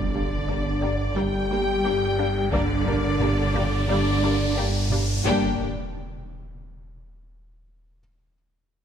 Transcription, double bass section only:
Already playing: G1
0.48 G1
1.16 G1
1.84 G1
2.52 G1
3.20 G1
3.88 G1
4.57 G1
5.25 G1

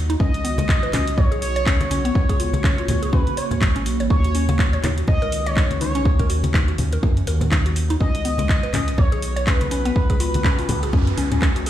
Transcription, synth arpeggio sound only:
0.10 D#4
0.20 C#4
0.44 B3
0.58 G#3
0.83 B4
0.93 C#4
1.18 C#5
1.32 G#4
1.56 C#5
1.66 C#4
1.91 C#4
2.05 B3
2.29 G#4
2.40 F4
2.64 C#4
2.78 F4
3.02 G#4
3.13 C#4
3.37 C#5
3.62 G#3
3.76 C#4
4.00 C#5
4.10 D#4
4.35 C#4
4.49 A#3
4.73 C#5
4.84 D#4
5.08 D#5
5.22 A#4
5.47 D#5
5.57 D#4
5.81 D#4
5.95 C#4
6.19 A#4
6.30 F#4
6.54 D#4
6.68 F#4
6.93 A#4
7.03 D#4
7.27 A#4
7.52 D#4
7.66 F#4
7.90 D#4
8.00 C#4
8.25 B3
8.39 G#3
8.63 B4
8.74 C#4
8.98 C#5
9.12 G#4
9.36 C#5
9.47 C#4
9.71 C#4
9.85 B3
10.10 G#4
10.20 F4
10.44 C#4
10.59 F4
10.83 G#4
10.93 C#4
11.18 C#4
11.32 C#4
11.42 C#4
11.56 F#4

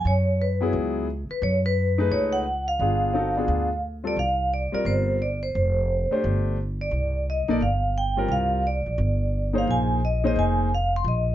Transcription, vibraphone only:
0.07 C#5
0.42 B4
1.31 B4
1.43 C#5
1.66 B4
2.12 C#5
2.33 F#5
2.68 F5
4.07 D5
4.19 F5
4.54 D5
4.75 D5
4.86 C5
5.22 D5
5.43 C5
5.55 C5
6.81 D5
7.30 D#5
7.51 D5
7.62 F5
7.98 G5
8.32 F5
8.67 D5
9.58 F5
9.71 G#5
10.05 D#5
10.27 D#5
10.39 G#5
10.75 F5
10.96 C6
11.08 D#5

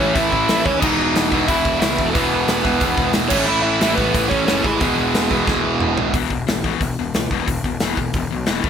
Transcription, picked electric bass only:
0.00 A1
0.15 A1
0.33 A1
0.49 A1
0.65 D#2
0.83 E1
1.17 E1
1.32 E1
1.49 E1
1.65 E1
1.83 C#2
1.99 E1
2.15 E1
2.32 E1
2.48 E1
2.65 E1
2.82 E1
2.98 E1
3.16 E1
3.32 A1
3.49 A1
3.81 A1
3.99 A1
4.14 A1
4.31 A1
4.49 F#1
4.65 A1
4.82 E1
4.98 E1
5.16 E1
5.31 E1
5.48 E1
5.65 E1
5.82 E1
5.98 E1
6.14 E1
6.31 E1
6.48 A1
6.81 E1
6.99 E1
7.15 C#2
7.31 E1
7.48 E1
7.64 E1
7.82 E1
7.97 E1
8.14 E1
8.34 B1
8.48 E1
8.64 A1

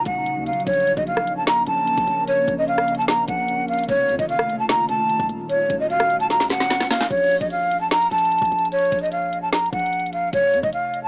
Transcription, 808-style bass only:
0.06 D#1
0.36 D#2
0.51 D#1
0.67 A#1
0.97 A#1
1.67 A#1
1.98 A#1
2.07 A#1
2.48 A#1
3.28 A#1
3.89 F1
4.09 F2
4.19 F1
4.89 F1
5.20 F1
5.29 D#1
5.70 D#1
7.11 A#1
7.41 A#1
8.11 A#1
8.42 A#1
8.52 A#1
8.92 A#1
9.73 A#1
10.33 F1
10.53 F2
10.63 F1

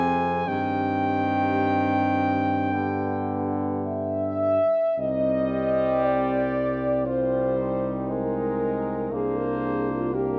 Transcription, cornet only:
Already playing: G#5
0.48 G5
4.98 D#4
5.52 G4
7.06 F4
7.58 D#4
9.13 C5
10.14 A#4

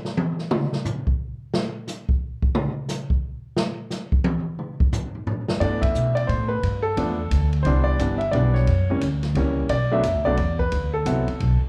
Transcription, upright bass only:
5.60 G2
5.82 muted upright bass stroke
5.95 B2
6.29 A2
6.63 G2
6.97 E2
7.31 D2
7.65 C2
7.99 G1
8.32 B1
8.67 F#2
9.01 D2
9.35 C#2
9.69 B1
10.03 F#2
10.14 D2
10.26 B1
10.38 E2
10.72 D2
11.06 C2
11.28 muted upright bass stroke
11.40 B1
11.62 muted upright bass stroke

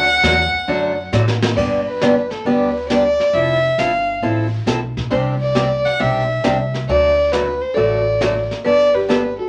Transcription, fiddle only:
Already playing: F#5
1.56 D5
1.86 B4
2.31 A4
2.46 B4
2.89 D5
3.34 E5
3.79 F5
5.11 C5
5.41 D5
5.86 F#5
6.00 E5
6.88 D5
7.32 B4
7.61 C5
7.75 D5
8.65 D5
8.95 B4
9.08 B4
9.39 A4

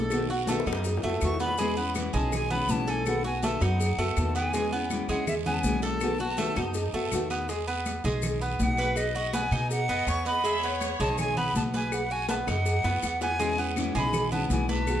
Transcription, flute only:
1.24 C#6
1.42 B5
2.15 A5
2.34 G#5
2.53 B5
2.71 A5
2.90 G#5
3.08 F#5
3.26 G#5
3.44 A5
3.63 F#5
4.19 A5
4.37 G#5
5.10 F#5
5.28 E5
5.47 G#5
5.54 A5
5.61 G#5
5.83 A5
8.61 F#5
8.97 D#5
9.34 G#5
9.71 F#5
10.08 C#6
10.28 B5
11.01 A5
11.20 G#5
11.38 B5
11.57 A5
11.76 G#5
11.94 F#5
12.12 G#5
12.29 A5
12.48 F#5
13.04 F#5
13.23 G#5
13.98 B5
14.34 A5
14.52 G#5
14.70 A5

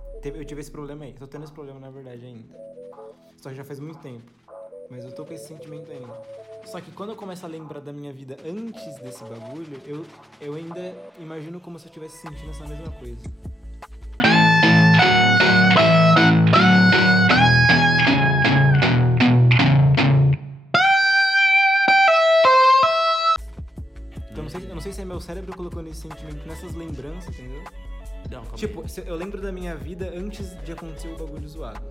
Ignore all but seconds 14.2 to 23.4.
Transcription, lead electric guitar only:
14.24 A5
14.99 F#5
15.77 E5
16.16 F#5
16.54 F#5
17.31 G#5
18.76 F#5
20.75 G5
21.88 G5
22.08 E5
22.45 C5
22.83 E5

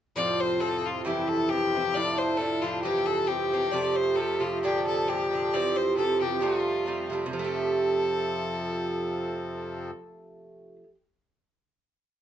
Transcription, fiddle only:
0.16 D5
0.40 C5
0.61 A4
0.85 F4
1.05 G4
1.28 A4
1.49 G4
1.94 D5
2.18 C5
2.38 A4
2.62 F4
2.83 G4
3.06 A4
3.27 G4
3.71 D5
3.91 D5
3.96 C5
4.16 A4
4.40 F4
4.62 G4
4.87 A4
5.08 G4
5.53 D5
5.76 C5
5.97 A4
6.21 G4
6.43 F4
7.33 A4

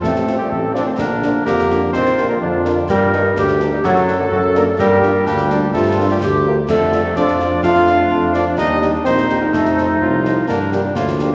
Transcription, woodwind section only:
0.05 C4
1.00 D4
1.46 G4
1.93 F4
2.89 A#4
3.39 G4
3.85 A4
4.80 A#4
5.26 D4
5.76 F4
6.23 G4
6.71 A4
7.16 F4
7.62 D4
9.07 D#4
10.48 D4
10.95 A#3

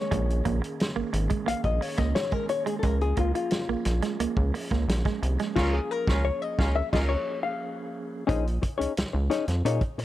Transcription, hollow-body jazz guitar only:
Already playing: C#5
1.48 F5
1.65 D#5
1.82 C#5
1.98 D#5
2.15 C#5
2.33 A#4
2.49 C#5
2.67 G#4
2.79 A4
2.83 A#4
3.02 G#4
3.19 F4
3.35 F4
5.56 F4
5.73 G#4
5.91 A#4
6.25 C#5
6.42 D#5
6.76 E5
6.93 D#5
7.09 C#5
7.43 F5
8.27 C#4 D#4 G#4 C5
8.62 muted hollow-body jazz guitar stroke
8.78 C#4 D#4 G#4 C#5
9.13 muted hollow-body jazz guitar stroke
9.30 C#4 D#4 G#4 C#5
9.48 muted hollow-body jazz guitar stroke
9.65 C#4 D#4 G#4 C#5
9.98 muted hollow-body jazz guitar stroke

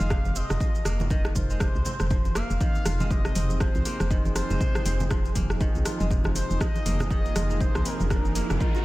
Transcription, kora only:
Already playing: D#3 A#3 C4 F4
0.00 G#3
0.10 C3
0.35 C4
0.60 F3
0.85 A#3
1.10 D#3
1.36 F4
1.50 G#3
1.61 C3
1.86 C4
2.11 F3
2.36 A#3
2.61 D#3
2.86 F4
3.00 G#3
3.11 C3
3.35 C4
3.61 F3
3.85 A#3
4.11 D#3
4.35 F4
4.50 G#3
4.60 C3
4.86 C4
5.10 F3
5.36 A#3
5.61 D#3
5.86 F4
6.00 G#3
6.11 C3
6.36 C4
6.61 F3
6.86 A#3
7.10 D#3
7.35 F4
7.50 G#3
7.60 C3
7.86 C4
8.11 F3
8.36 A#3
8.61 D#3

